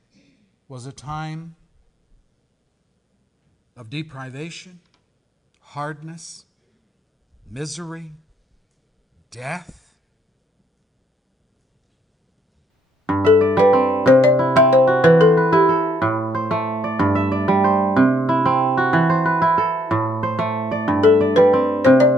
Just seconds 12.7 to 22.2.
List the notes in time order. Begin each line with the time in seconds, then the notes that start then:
13.09 G2
13.25 A4 E5
13.41 D5
13.57 G3 B4
13.73 C4
14.06 C3 C5
14.24 D5
14.39 E4
14.56 C4 E5
14.73 C5
14.87 F#4
15.04 E3 B4
15.20 A4 C5
15.37 B4
15.52 E4 G4
15.69 A4
16.02 A2
16.35 C5
16.51 A3
16.84 D5
16.99 G2
17.15 E5
17.32 D5
17.48 G3
17.64 C5
17.96 C3
18.29 E4
18.46 C4
18.77 F#4
18.93 E3
19.10 C5
19.25 B4
19.42 E4
19.58 A4
19.91 A2
20.23 C5
20.39 A3
20.71 D5
20.88 G2
21.03 A4 E5
21.21 D5
21.36 G3 B4
21.53 C4
21.85 C3 C5
22.00 D5